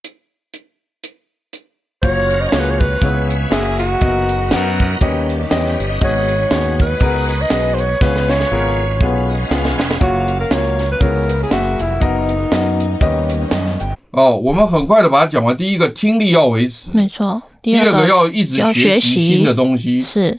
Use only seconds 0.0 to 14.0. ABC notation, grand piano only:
X:1
M:4/4
L:1/8
Q:"Swing" 1/4=120
K:F#
V:1 name="Grand piano"
z8 | [A,EFc] z [A,EFG] z [B,=EGc] z [A,FG=e] z | [B,FAd] z [B,FAf] z [C=GBd] z [CGBd] z | [B,FGd] z [B,FGc] z [B,FGA] z [B,FGB] z |
[B,EGc] z [B,EGA] z [B,EGB] z [B,EGB] z | [A,EFc] z [A,EFA] z [B,=EGc] z [A,FG=e] z | [B,FAd] z [B,FAd] z [C=GBd] z d =g |]
V:2 name="Grand piano" clef=bass
z8 | z4 C,2 z2 | z4 D,3 z | G,,3 z4 z |
C,3 z4 z | z4 C,2 z2 | z4 D,3 z |]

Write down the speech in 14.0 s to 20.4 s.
哦，我们很快的把它讲完。第一个，听力要维持，没错。第二个要一直学习新的东西，是。